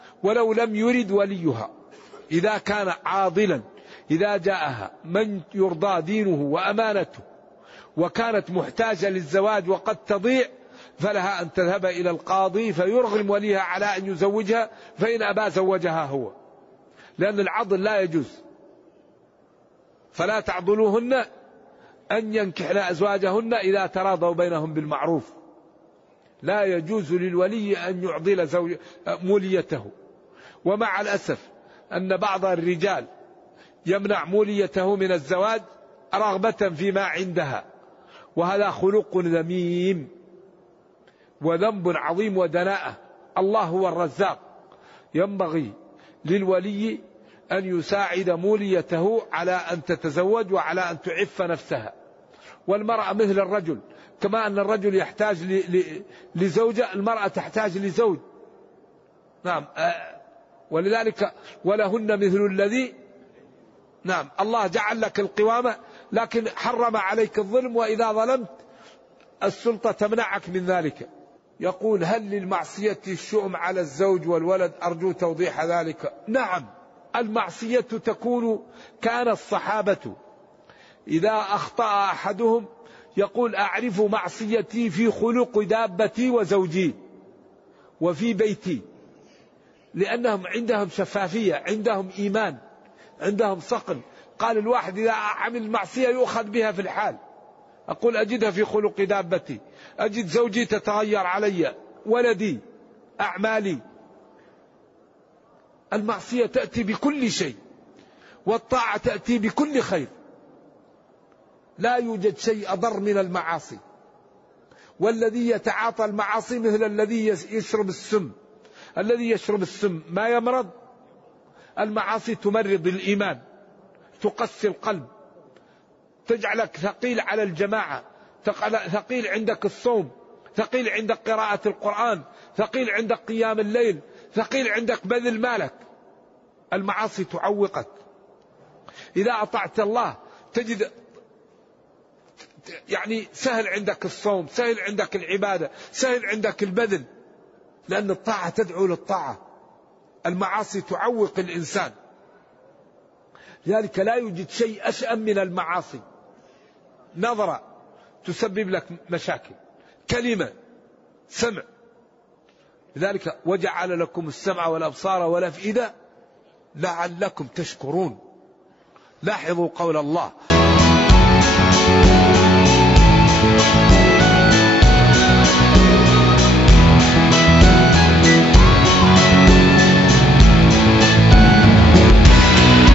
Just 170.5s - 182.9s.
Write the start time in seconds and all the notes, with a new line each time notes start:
Already playing: E2 E3 G#4 C#5
170.50 G#3 B3 E4
170.76 E2 E3 B3 E4 G#4, closed hi-hat
170.81 B4
171.09 F#2 F#3 A3 C#4 F#4 A4, kick, closed hi-hat
171.40 F#3 A3 C#4 F#4 A4 C#5, closed hi-hat
171.58 F#2
171.72 F#3 A3 C#4 F#4 A4, closed hi-hat
171.88 F#2
172.00 F#3 A3 A4, kick, closed hi-hat
172.04 C#4 F#4, snare
172.34 F#2 F#3 A3 C#4 F#4 A4, closed hi-hat
172.65 B1 F#3 A3 C#4 A4, closed hi-hat
172.96 A1 A2 E3 A3 C#4 E4 A4, kick, closed hi-hat
173.25 A2 E3 C#4 A4, closed hi-hat
173.29 A3 C#4 E4
173.43 A2
173.58 A2 E3 A3 C#4 E4 A4 C#5, closed hi-hat
173.74 A1
173.88 A2 E3 A3 C#4 E4 A4 E5, kick, snare, closed hi-hat
174.19 A1 A2 E3 A3 C#4 E4 A4 F#5, closed hi-hat
174.51 A2 E3 A3 C#4 A4 A5, closed hi-hat
174.81 B1 B2 D#3 F#3 B3 D#4 F#5, kick, closed hi-hat
175.13 B2 D#3 F#3 B3 D#4, closed hi-hat
175.29 B1
175.42 B2 D#3 F#3 B3 C#5, closed hi-hat
175.46 D#4
175.60 B1
175.73 B2 D#3 D#5, kick, snare, closed hi-hat
175.77 F#3 B3 D#4
176.06 B1 B2 D#3 F#3 B3 D#4, closed hi-hat
176.37 B1, closed hi-hat
176.68 E2 B2 E3 G#3 B3 E4, kick, closed hi-hat
177.00 E2 B2 E3 G#3 B3 E4, closed hi-hat
177.16 E3
177.29 E2 B2 E3 G#3 B3 E4 E5, closed hi-hat
177.48 E2
177.61 E2 B2 E3 G#3 B3 E4 F#5, kick, snare, closed hi-hat
177.93 E2 B2 E3 G#3 B3 E4 G#5, closed hi-hat
178.23 E3 B5, closed hi-hat
178.53 F#2 C#3 F#3 A3 C#4 F#4 C#5, kick, closed hi-hat
178.85 F#2 C#3 F#3 A3 C#4 F#4, closed hi-hat
179.02 F#2 B4
179.16 F#2 C#3 F#3 A3 C#4 F#4 E5, closed hi-hat
179.32 F#2
179.47 F#2 C#3 F#3 A3 C#4 F#4 A5, kick, snare, closed hi-hat
179.78 F#2 C#3 F#3 A3 C#4 F#4, closed hi-hat
180.09 B1, closed hi-hat
180.40 A1 A2 E3 A3 C#4 E4, kick, closed hi-hat
180.71 A2 E3 A3 C#4 E4, closed hi-hat
180.87 A2
181.01 A2 E3 A3 C#4 E4 A5, closed hi-hat
181.17 A1
181.31 A2 E3 F#5, kick, high tom
181.35 A3 C#4 E4
181.47 high tom
181.63 A1 A2 E3 A3 C#4 E4, mid tom
181.78 mid tom
181.94 A2, snare
182.10 kick
182.23 B1 B2 F#3 B3 D#4 F#4 B4, kick, crash
182.31 B4
182.56 B2 F#3 B3 D#4, ride
182.85 F#2 B2 F#3 B3 D#4 C#5, kick, ride